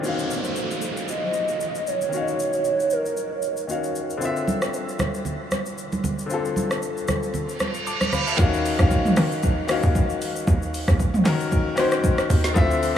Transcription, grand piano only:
0.00 2.07 D#3 medium
0.00 2.08 C#4 medium
0.05 2.09 F#4 medium
0.05 2.10 F5 medium
2.09 3.64 D#3 medium
2.09 3.65 C#4 medium
2.14 3.67 F#4 medium
2.14 3.68 F5 medium
3.67 4.20 D#3 medium
3.67 4.21 C#4 medium
3.67 4.22 F#4 medium
3.67 4.22 F5 medium
4.17 6.24 D3 medium
4.17 6.25 C4 medium
4.22 6.27 F4 medium
4.22 6.28 E5 medium
6.26 8.33 D3 medium
6.26 8.34 C4 medium
6.31 8.35 F4 medium
6.31 8.37 A4 medium
7.87 8.12 A5 medium
7.87 8.11 D6 medium
8.13 8.27 F5 medium
8.13 8.26 B5 medium
8.27 8.52 E5 medium
8.27 8.52 A5 medium
8.37 8.70 D#3 loud
8.37 8.70 C#4 loud
8.37 8.71 F#4 loud
8.37 8.72 F5 loud
8.77 9.51 D#3 medium
8.77 9.51 C#4 medium
8.77 9.52 F#4 medium
8.77 9.53 F5 loud
9.67 10.52 D#3 medium
9.67 10.53 C#4 medium
9.67 10.54 F#4 medium
9.67 10.54 F5 loud
11.24 11.67 D#3 medium
11.24 11.68 C#4 medium
11.24 11.69 F#4 medium
11.24 11.69 A#4 loud
11.76 12.40 D#3 loud
11.76 12.41 C#4 medium
11.76 12.42 F#4 medium
11.76 12.42 C5 loud
12.54 12.87 D3 loud
12.54 12.88 C4 loud
12.54 12.88 F4 loud
12.54 12.89 E5 loud

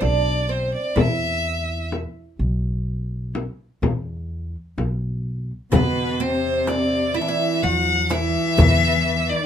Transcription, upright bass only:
0.02 0.74 B1 medium
0.96 2.04 E2 medium
2.39 3.48 B1 medium
3.82 4.54 E2 medium
4.78 5.50 B1 medium
5.73 7.17 E2 medium
7.63 8.35 E2 medium
8.58 9.30 E2 medium

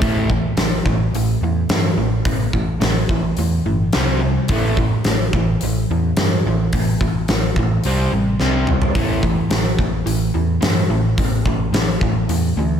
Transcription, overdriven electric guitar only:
0.00 0.28 A2 medium
0.00 0.28 E3 medium
0.00 0.28 A3 medium
0.30 0.55 A2 medium
0.30 0.55 E3 medium
0.57 0.83 A2 medium
0.57 0.83 E3 medium
0.87 1.12 A2 medium
0.87 1.12 E3 medium
1.15 1.40 A2 medium
1.15 1.40 E3 medium
1.43 1.68 A2 medium
1.43 1.68 E3 medium
1.71 1.96 A2 medium
1.71 1.96 E3 medium
1.98 2.23 A2 medium
1.98 2.23 E3 medium
2.25 2.51 A2 medium
2.25 2.51 E3 medium
2.53 2.79 A2 medium
2.53 2.79 E3 medium
2.80 3.06 A2 medium
2.80 3.07 E3 medium
3.10 3.35 A2 medium
3.10 3.36 E3 medium
3.38 3.63 A2 medium
3.38 3.63 E3 medium
3.66 3.91 A2 medium
3.66 3.91 E3 medium
3.93 4.20 C3 medium
3.93 4.20 G3 medium
3.93 4.21 C4 medium
4.22 4.47 C3 medium
4.22 4.47 G3 medium
4.50 4.76 A2 medium
4.50 4.77 E3 medium
4.50 4.77 A3 medium
4.78 5.03 A2 medium
4.78 5.03 E3 medium
5.07 5.32 A2 medium
5.07 5.32 E3 medium
5.35 5.59 A2 medium
5.35 5.60 E3 medium
5.63 5.87 A2 medium
5.63 5.88 E3 medium
5.91 6.15 A2 medium
5.91 6.15 E3 medium
6.20 6.44 A2 medium
6.20 6.44 E3 medium
6.47 6.71 A2 medium
6.47 6.72 E3 medium
6.75 6.99 A2 medium
6.75 6.99 E3 medium
7.01 7.26 A2 medium
7.01 7.26 E3 medium
7.30 7.54 A2 medium
7.30 7.55 E3 medium
7.59 7.83 A2 medium
7.59 7.83 E3 medium
7.86 8.11 C3 medium
7.86 8.12 G3 medium
7.86 8.12 C4 medium
8.13 8.38 C3 medium
8.13 8.38 G3 medium
8.41 8.67 C3 medium
8.41 8.67 G3 medium
8.41 8.67 C4 medium
8.69 8.94 C3 medium
8.69 8.94 G3 medium
8.95 9.22 A2 medium
8.95 9.22 E3 medium
8.95 9.22 A3 medium
9.24 9.49 A2 medium
9.24 9.49 E3 medium
9.50 9.76 A2 medium
9.50 9.76 E3 medium
9.80 10.05 A2 medium
9.80 10.05 E3 medium
10.06 10.32 A2 medium
10.06 10.32 E3 medium
10.34 10.60 A2 soft
10.34 10.60 E3 medium
10.61 10.87 A2 medium
10.61 10.87 E3 medium
10.90 11.15 A2 medium
10.90 11.16 E3 medium
11.18 11.43 A2 medium
11.18 11.43 E3 medium
11.46 11.71 A2 medium
11.46 11.72 E3 medium
11.73 11.99 A2 medium
11.73 11.99 E3 medium
12.03 12.27 A2 medium
12.03 12.28 E3 medium
12.29 12.55 A2 medium
12.29 12.55 E3 medium
12.57 12.79 A2 medium
12.57 12.79 E3 medium

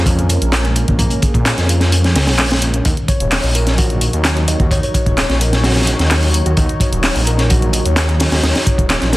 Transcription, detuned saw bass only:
0.00 0.37 F2 loud
0.42 0.84 A#1 medium
0.88 0.97 A#1 medium
0.99 1.08 A#1 loud
1.34 1.52 A#2 loud
1.58 2.15 F2 loud
2.16 2.29 C#2 medium
2.27 2.81 A#1 medium
2.85 2.95 D#2 loud
3.20 3.38 D#1 loud
3.44 4.09 A#1 loud
4.13 4.55 D#2 medium
4.60 4.69 D#2 medium
4.71 4.80 D#2 loud
5.06 5.24 D#1 loud
5.29 5.95 A#1 loud
5.99 6.42 D#2 medium
6.46 6.55 D#2 medium
6.57 6.66 D#2 loud
6.92 7.10 D#1 loud
7.16 7.81 A#1 loud
7.85 8.28 D#2 medium
8.32 8.41 D#2 medium
8.43 8.52 D#2 loud
8.78 8.96 D#1 loud
9.02 9.16 A#1 loud

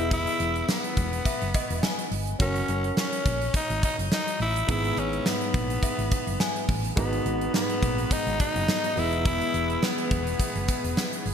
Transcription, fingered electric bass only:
0.00 0.25 E1 medium
0.40 0.61 E1 loud
0.97 1.18 E1 loud
1.41 1.51 F#1 medium
1.70 1.80 E1 medium
2.11 2.33 G1 medium
2.40 2.61 F#1 loud
2.69 2.90 F#1 loud
3.26 3.47 A#1 loud
3.70 3.79 G#1 medium
3.98 4.08 F#1 loud
4.40 4.61 A1 loud
4.69 4.90 G#1 loud
4.97 5.18 G#1 loud
5.54 5.76 A#1 loud
5.99 6.08 G#1 medium
6.27 6.36 F#1 medium
6.69 6.90 A1 loud
6.97 7.18 G#1 loud
7.25 7.47 G#1 loud
7.82 8.04 A#1 loud
8.27 8.36 G#1 medium
8.55 8.65 F#1 loud
8.97 9.40 E1 loud
9.54 9.75 E1 medium
10.11 10.33 E1 loud
10.55 10.65 F#1 medium
10.84 10.94 E1 medium
11.26 11.34 G1 medium

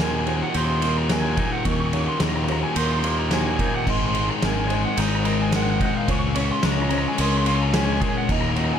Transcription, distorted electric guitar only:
0.00 0.26 D#2 medium
0.00 0.25 A#2 medium
0.00 0.27 D#3 medium
0.26 0.53 D#2 medium
0.26 0.53 A#2 medium
0.26 0.54 D#3 medium
0.54 0.81 D#2 medium
0.54 0.81 A#2 medium
0.54 0.82 D#3 medium
0.82 1.09 D#2 medium
0.82 1.09 A#2 medium
0.82 1.10 D#3 medium
1.10 1.37 D#2 medium
1.10 1.37 A#2 medium
1.10 1.38 D#3 medium
1.38 1.64 D#2 medium
1.38 1.65 A#2 medium
1.38 1.65 D#3 medium
1.66 1.93 D#2 medium
1.66 1.93 A#2 medium
1.66 1.93 D#3 loud
1.94 2.21 D#2 medium
1.94 2.21 A#2 medium
1.94 2.22 D#3 medium
2.22 2.47 D#2 medium
2.22 2.48 A#2 medium
2.22 2.48 D#3 medium
2.48 2.75 D#2 medium
2.48 2.76 A#2 medium
2.48 2.76 D#3 medium
2.76 3.02 D#2 medium
2.76 3.02 A#2 medium
2.76 3.03 D#3 medium
3.03 3.29 D#2 medium
3.03 3.29 A#2 medium
3.03 3.30 D#3 medium
3.31 3.57 D#2 medium
3.31 3.58 A#2 medium
3.31 3.58 D#3 loud
3.58 3.85 D#2 medium
3.58 3.85 A#2 medium
3.58 3.85 D#3 medium
3.86 4.12 G#2 medium
3.86 4.13 D#3 medium
3.86 4.14 G#3 loud
4.13 4.41 G#2 loud
4.13 4.41 D#3 medium
4.13 4.42 G#3 loud
4.42 4.68 G#2 medium
4.42 4.69 D#3 medium
4.42 4.70 G#3 medium
4.70 4.96 G#2 medium
4.70 4.96 D#3 medium
4.70 4.97 G#3 medium
4.97 5.24 G#2 medium
4.97 5.25 D#3 medium
4.97 5.25 G#3 medium
5.25 5.50 G#2 medium
5.25 5.51 D#3 medium
5.25 5.52 G#3 medium
5.52 5.79 G#2 medium
5.52 5.80 D#3 medium
5.52 5.80 G#3 loud
5.80 6.07 G#2 medium
5.80 6.07 D#3 medium
5.80 6.07 G#3 medium
6.08 6.34 C#3 medium
6.08 6.35 G#3 loud
6.08 6.35 C#4 medium
6.35 6.61 C#3 medium
6.35 6.62 G#3 medium
6.35 6.62 C#4 loud
6.63 6.89 C#3 medium
6.63 6.90 G#3 medium
6.63 6.90 C#4 medium
6.90 7.17 C#3 medium
6.90 7.18 G#3 medium
6.90 7.18 C#4 medium
7.18 7.44 C#3 medium
7.18 7.45 G#3 medium
7.18 7.46 C#4 medium
7.46 7.72 C#3 medium
7.46 7.73 G#3 medium
7.46 7.74 C#4 medium
7.73 8.00 C#3 medium
7.73 8.01 G#3 medium
7.73 8.01 C#4 medium
8.01 8.28 C#3 medium
8.01 8.28 G#3 medium
8.01 8.28 C#4 medium
8.29 8.56 D#2 medium
8.29 8.56 A#2 medium
8.29 8.57 D#3 medium
8.56 8.79 D#2 medium
8.56 8.79 A#2 medium
8.56 8.79 D#3 medium

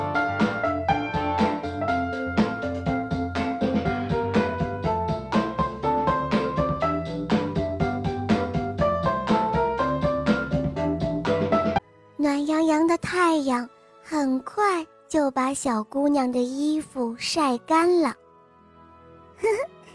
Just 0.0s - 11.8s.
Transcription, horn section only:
0.00 0.25 F3 loud
0.00 0.25 A3 medium
0.00 0.25 D4 loud
0.00 0.25 A4 loud
0.26 0.62 D3 medium
0.26 0.61 G3 medium
0.26 0.62 A3 medium
0.26 0.61 G4 medium
0.89 1.09 F3 medium
0.89 1.09 A3 medium
0.89 1.09 D4 medium
0.89 1.09 A4 medium
1.13 1.60 F3 loud
1.13 1.60 A3 loud
1.13 1.60 D4 loud
1.13 1.60 A4 loud

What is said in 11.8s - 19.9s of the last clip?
暖洋洋的太阳。很快就把小姑娘的衣服晒干了。呵呵，